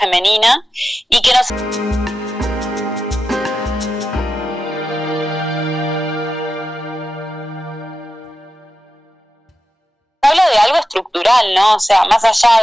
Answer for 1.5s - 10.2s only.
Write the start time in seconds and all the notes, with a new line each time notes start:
Already playing: G#3 C4 D#4 G4 A#4 G5 C6 D#6
1.57 shaker
1.72 shaker
1.91 kick, shaker
2.07 cross-stick, shaker
2.27 shaker
2.39 G#3 C4 D#4 G4 A#4, kick, shaker
2.62 shaker
2.77 shaker
2.97 shaker
3.11 kick, shaker
3.29 G#3 C4 D#4 G4 C5, shaker
3.45 cross-stick, shaker
3.65 kick, shaker
3.81 shaker
4.01 shaker
4.13 D#3 G3 D4 D#4 A#4 D5 F5 G5, kick
4.17 F4 A#4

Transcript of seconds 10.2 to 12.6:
habla de algo estructural, ¿no? O sea, más allá